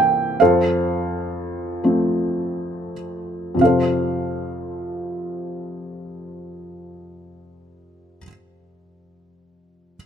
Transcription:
0.00 0.37 C2 soft
0.00 0.37 E3 soft
0.00 0.37 A#3 soft
0.00 0.37 C4 soft
0.00 0.38 G4 soft
0.00 0.38 A#4 soft
0.00 0.42 E5 medium
0.00 0.42 G5 medium
0.40 3.53 F2 soft
0.40 2.93 A4 soft
0.40 2.93 C5 soft
0.40 2.92 F5 medium
1.84 3.56 F3 soft
1.84 3.56 A3 soft
1.84 3.56 C4 soft
3.55 8.16 F2 soft
3.55 8.18 C3 soft
3.59 8.20 F3 soft
3.59 8.22 C4 soft
3.59 8.23 F5 soft
3.64 8.25 A4 soft
3.64 8.28 C5 soft

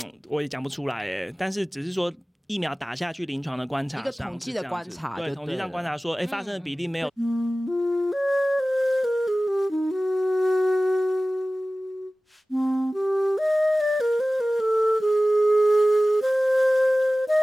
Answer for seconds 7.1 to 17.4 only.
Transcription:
7.17 7.69 A#3 medium
7.68 8.14 F4 medium
8.12 8.61 C#5 medium
8.60 9.06 C5 medium
9.04 9.29 A#4 medium
9.28 9.49 G#4 medium
9.48 9.70 G4 medium
9.71 9.93 D#4 medium
9.91 12.07 F#4 medium
12.51 12.93 C4 medium
12.94 13.40 G4 medium
13.38 13.82 D#5 medium
13.80 14.02 D5 loud
14.01 14.22 A#4 medium
14.20 14.42 C5 medium
14.41 14.62 A#4 medium
14.60 15.01 A4 loud
15.01 16.20 G#4 loud
16.22 17.25 C5 loud
17.28 17.42 D#5 loud

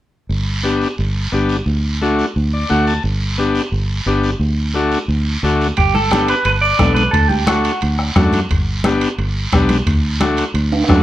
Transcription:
0.30 0.85 G1 medium
0.30 long guiro medium
0.64 0.88 B3 medium
0.64 0.88 D4 medium
0.64 0.88 G4 medium
0.64 short guiro medium
0.82 short guiro medium
0.98 1.26 G1 medium
0.98 long guiro medium
1.32 1.60 G1 medium
1.32 1.56 B3 medium
1.32 1.57 D4 medium
1.32 1.57 G4 medium
1.32 short guiro medium
1.49 short guiro medium
1.66 2.21 D2 medium
1.66 long guiro medium
2.01 2.25 A3 medium
2.01 2.26 D4 medium
2.01 2.25 F#4 medium
2.01 short guiro medium
2.18 short guiro medium
2.35 2.63 D2 medium
2.35 long guiro medium
2.53 2.69 D5 medium
2.69 2.97 D2 medium
2.69 2.93 A3 medium
2.69 2.93 D4 medium
2.69 2.94 F#4 medium
2.69 2.85 F#5 medium
2.69 short guiro medium
2.87 3.03 A5 medium
2.87 short guiro medium
3.03 3.58 G1 medium
3.03 long guiro medium
3.38 3.62 B3 medium
3.38 3.62 D4 medium
3.38 3.63 G4 medium
3.38 short guiro medium
3.55 short guiro medium
3.72 3.99 G1 medium
3.72 long guiro medium
4.06 4.34 G1 medium
4.06 4.30 B3 medium
4.06 4.31 D4 medium
4.06 4.31 G4 medium
4.06 short guiro medium
4.24 short guiro medium
4.40 4.95 D2 medium
4.40 long guiro medium
4.74 4.98 A3 medium
4.74 4.99 D4 medium
4.74 4.99 F#4 medium
4.74 short guiro medium
4.91 short guiro medium
5.08 5.36 D2 medium
5.08 long guiro medium
5.43 5.70 D2 medium
5.43 5.67 A3 medium
5.43 5.67 D4 medium
5.43 5.68 F#4 medium
5.43 short guiro medium
5.61 short guiro medium
5.77 6.32 G1 medium
5.77 5.95 G4 medium
5.77 bombo low medium
5.77 high conga soft
5.77 high timbale medium
5.77 long guiro medium
5.94 6.26 A4 medium
5.94 high conga medium
6.10 6.35 B3 medium
6.10 6.35 D4 medium
6.10 6.35 G4 medium
6.10 bombo rim medium
6.10 high conga medium
6.10 high timbale medium
6.10 short guiro medium
6.28 6.45 B4 medium
6.28 high timbale medium
6.28 short guiro medium
6.45 6.73 G1 medium
6.45 6.51 B4 medium
6.45 high conga soft
6.45 high timbale medium
6.45 long guiro medium
6.62 6.94 D5 medium
6.79 7.07 B1 medium
6.79 7.03 B3 medium
6.79 7.03 D4 medium
6.79 7.04 A4 medium
6.79 bombo low medium
6.79 bombo rim medium
6.79 high conga medium
6.79 high timbale medium
6.79 low timbale medium
6.79 short guiro medium
6.95 7.12 B4 medium
6.95 high conga medium
6.95 high timbale medium
6.95 short guiro medium
7.11 7.68 D2 medium
7.11 7.28 A4 medium
7.11 bombo low medium
7.11 high conga soft
7.11 high timbale medium
7.11 long guiro medium
7.28 7.46 G4 medium
7.28 high conga medium
7.47 7.72 A3 medium
7.47 7.72 D4 medium
7.47 7.79 F#4 medium
7.47 7.73 F#4 medium
7.47 bombo rim medium
7.47 high conga medium
7.47 high timbale medium
7.47 short guiro medium
7.64 high timbale medium
7.64 short guiro medium
7.81 8.10 D2 medium
7.81 high conga soft
7.81 high timbale medium
7.81 long guiro medium
7.99 bombo rim medium
8.16 8.43 F#2 medium
8.16 8.40 A3 medium
8.16 8.40 D4 medium
8.16 8.41 F#4 medium
8.16 bombo low medium
8.16 bombo rim medium
8.16 high conga medium
8.16 high timbale medium
8.16 low timbale medium
8.16 short guiro medium
8.33 high conga medium
8.33 high timbale medium
8.33 short guiro medium
8.49 9.05 G1 medium
8.49 bombo low medium
8.49 high conga soft
8.49 high timbale medium
8.49 long guiro medium
8.84 9.09 B3 medium
8.84 9.09 D4 medium
8.84 9.09 G4 medium
8.84 bombo rim medium
8.84 high conga medium
8.84 high timbale medium
8.84 short guiro medium
9.01 high timbale medium
9.01 short guiro medium
9.18 9.46 G1 medium
9.18 high conga soft
9.18 high timbale medium
9.18 long guiro medium
9.52 9.80 B1 medium
9.52 9.77 B3 medium
9.52 9.78 D4 medium
9.52 9.78 G4 medium
9.52 bombo low medium
9.52 bombo rim medium
9.52 high conga medium
9.52 high timbale medium
9.52 short guiro medium
9.69 high conga medium
9.69 high timbale medium
9.69 short guiro medium
9.86 10.41 D2 medium
9.86 bombo low medium
9.86 high conga soft
9.86 high timbale medium
9.86 long guiro medium
10.20 10.45 A3 medium
10.20 10.45 D4 medium
10.20 10.45 F#4 medium
10.20 bombo rim medium
10.20 high conga medium
10.20 high timbale medium
10.20 short guiro medium
10.37 high timbale medium
10.37 short guiro medium
10.54 10.82 D2 medium
10.54 high conga soft
10.54 high timbale medium
10.54 long guiro medium
10.72 high timbale medium
10.84 high timbale medium
10.88 11.03 F#2 medium
10.88 11.03 A3 medium
10.88 11.03 D4 medium
10.88 11.03 F#4 medium
10.88 bombo low medium
10.88 bombo rim medium
10.88 high conga medium
10.88 short guiro medium
10.96 low timbale medium

